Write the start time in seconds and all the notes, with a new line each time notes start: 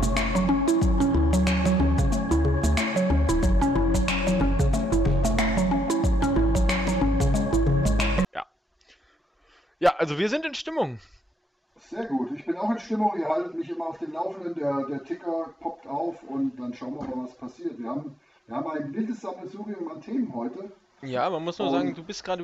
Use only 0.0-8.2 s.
Already playing: F#1 C#4 C#5
0.03 A3, low conga, cabasa
0.16 A3, finger snap, cabasa
0.35 F#3, high conga, cabasa
0.49 C#4
0.68 E4, cabasa
0.81 F#3, kick, cabasa
1.00 C#4, muted conga, low conga, cabasa
1.14 D2 E4
1.33 F#3, cabasa
1.47 F#3, finger snap, cabasa
1.65 F#3, muted conga, cabasa
1.80 D2 C#4, high conga
1.98 C#3, kick, low conga, cabasa
2.12 A3, cabasa
2.31 D2 E4, cabasa
2.45 C#3
2.63 D2 A3, cabasa
2.77 A3, finger snap, cabasa
2.96 F#3, cabasa
3.10 D2 C#4
3.29 D1 E4, cabasa
3.43 F#1 F#3, kick, cabasa
3.61 C#4, muted conga, low conga, cabasa
3.75 F#1 E4, high conga
3.94 F#3, kick, muted conga, cabasa
4.08 F#3, finger snap, cabasa
4.27 F#3, muted conga, cabasa
4.40 F#1 C#4, high conga
4.59 C#3, kick, cabasa
4.73 A3, muted conga, cabasa
4.92 F#1 E4, cabasa
5.05 F#1 C#3, muted conga
5.24 A3, low conga, cabasa
5.39 A3, finger snap, cabasa
5.57 F#3, high conga, cabasa
5.71 C#4
5.90 E4, cabasa
6.04 F#3, kick, cabasa
6.22 C#4, muted conga, low conga, cabasa
6.36 G#1 E4, high conga
6.55 F#3, kick, muted conga, cabasa
6.69 F#3, finger snap, cabasa
6.87 F#3, muted conga, cabasa
7.01 G#1 C#4, high conga
7.20 C#3, kick, low conga, cabasa
7.34 G#3, cabasa
7.53 G#1 E4, cabasa
7.66 C#3, high conga
7.85 G#1 G#3, cabasa
7.99 G#3, finger snap, cabasa
8.18 D1 F#3, cross-stick, cabasa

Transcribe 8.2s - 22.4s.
ja. Ja, also wir sind in Stimmung. Sehr gut. Ich bin auch in Stimmung. Ihr haltet mich immer auf dem Laufenden. Der, der Ticker poppt auf und dann schauen wir mal, was passiert. Wir haben, wir haben ein wildes Sammelsurium an Themen heute. Ja, man muss nur und sagen, du bist gerade